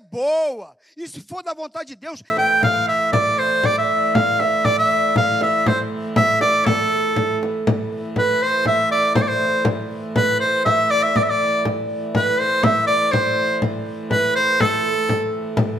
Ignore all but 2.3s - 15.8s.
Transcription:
2.30 3.65 A2 medium
2.30 3.65 E3 medium
2.30 3.31 A4 medium
2.30 3.39 C5 medium
2.30 2.67 E5 medium
2.37 2.62 G5 medium
2.37 frame drum medium
2.61 2.94 F5 medium
2.61 2.87 F5 medium
2.61 frame drum loud
2.87 3.77 E5 medium
2.87 3.12 E5 medium
2.87 frame drum soft
3.13 3.40 D5 medium
3.13 3.65 D5 medium
3.13 frame drum loud
3.39 3.67 C5 medium
3.39 5.38 C5 medium
3.63 7.67 A2 medium
3.63 7.67 E3 medium
3.63 4.66 D5 medium
3.63 3.77 D5 medium
3.63 frame drum medium
3.78 4.21 E5 medium
3.78 4.16 E5 medium
4.15 4.41 F5 medium
4.15 4.47 F5 medium
4.15 frame drum medium
4.40 4.66 E5 medium
4.40 4.78 E5 medium
4.40 frame drum medium
4.65 4.78 D5 medium
4.65 6.51 D5 medium
4.65 frame drum medium
4.78 5.13 E5 loud
4.78 5.23 E5 medium
5.16 5.40 F5 medium
5.16 5.48 F5 medium
5.16 frame drum loud
5.41 6.17 E5 medium
5.41 5.69 E5 medium
5.41 frame drum medium
5.66 5.79 C5 medium
5.66 7.67 C5 medium
5.66 frame drum medium
6.16 6.40 E5 loud
6.16 7.89 E5 medium
6.16 frame drum loud
6.41 6.67 D5 loud
6.41 frame drum medium
6.66 7.41 A4 medium
6.66 8.87 A4 medium
6.66 frame drum loud
7.16 frame drum medium
7.43 frame drum medium
7.67 11.65 A2 medium
7.67 11.66 E3 medium
7.67 frame drum loud
7.93 frame drum soft
8.16 8.48 B4 medium
8.16 8.44 B4 medium
8.16 frame drum medium
8.42 9.15 C5 medium
8.42 8.67 C5 medium
8.65 10.38 E5 medium
8.65 8.90 E5 medium
8.65 frame drum medium
8.90 10.75 D5 medium
8.90 9.15 D5 medium
8.90 frame drum soft
9.15 9.23 C5 medium
9.15 9.30 C5 medium
9.15 frame drum loud
9.22 9.29 D5 medium
9.28 9.65 C5 medium
9.28 9.39 C5 medium
9.39 9.48 C5 medium
9.48 10.22 C5 medium
9.65 frame drum loud
9.91 frame drum soft
10.16 10.49 B4 medium
10.16 10.39 B4 medium
10.16 frame drum loud
10.40 10.64 C5 medium
10.40 12.21 C5 medium
10.65 10.92 E5 medium
10.65 11.05 E5 loud
10.65 frame drum medium
10.91 11.04 D5 loud
10.91 11.16 D5 medium
11.03 11.18 E5 medium
11.03 12.63 E5 medium
11.16 11.29 D5 medium
11.16 11.25 D5 medium
11.16 frame drum medium
11.23 11.31 E5 medium
11.30 12.88 D5 medium
11.30 11.66 D5 medium
11.65 15.59 A2 medium
11.65 15.59 E3 medium
11.65 frame drum medium
11.90 frame drum soft
12.15 12.47 B4 medium
12.15 12.41 B4 medium
12.15 frame drum medium
12.40 12.65 C5 medium
12.40 13.12 C5 medium
12.63 12.86 E5 loud
12.63 14.36 E5 medium
12.63 frame drum loud
12.87 13.13 D5 medium
12.87 14.73 D5 medium
12.87 frame drum soft
13.12 13.61 C5 medium
13.12 14.18 C5 medium
13.12 frame drum medium
13.62 frame drum medium
13.86 frame drum soft
14.11 14.34 B4 medium
14.11 14.44 B4 medium
14.11 frame drum medium
14.36 14.62 C5 loud
14.36 15.79 C5 medium
14.60 15.79 A4 medium
14.60 15.34 A4 medium
14.60 frame drum medium
15.09 frame drum medium
15.35 frame drum soft
15.57 15.79 A2 medium
15.57 15.79 E3 medium
15.57 frame drum loud

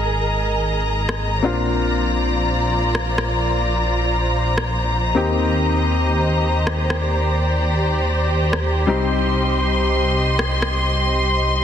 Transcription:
0.00 1.41 G#1 medium
0.00 1.40 G#3 medium
0.00 1.41 A#3 medium
0.00 1.41 D#4 medium
0.00 1.40 G#4 medium
0.00 1.42 G#4 medium
0.00 1.40 A#4 medium
0.00 1.40 D#5 medium
0.00 8.84 A#5 medium
1.09 cross-stick medium
1.42 5.12 A#3 medium
1.42 5.13 C4 medium
1.42 5.13 D4 medium
1.42 5.12 F4 medium
1.42 5.14 F4 medium
1.42 11.64 C5 medium
1.42 5.12 D5 medium
2.95 cross-stick medium
3.18 cross-stick medium
4.58 cross-stick medium
5.15 8.86 D#2 medium
5.15 8.85 A#3 medium
5.15 8.85 C4 medium
5.15 8.85 D#4 medium
5.15 11.64 G4 medium
5.15 8.86 G4 medium
5.15 7.00 D#5 medium
6.67 cross-stick medium
6.90 cross-stick medium
7.02 8.86 D5 medium
8.53 cross-stick medium
8.87 11.64 G3 medium
8.87 11.64 C4 medium
8.87 11.64 D#4 medium
8.87 11.64 G4 medium
8.87 11.64 D#5 medium
8.87 11.64 C6 medium
10.39 cross-stick medium
10.62 cross-stick medium

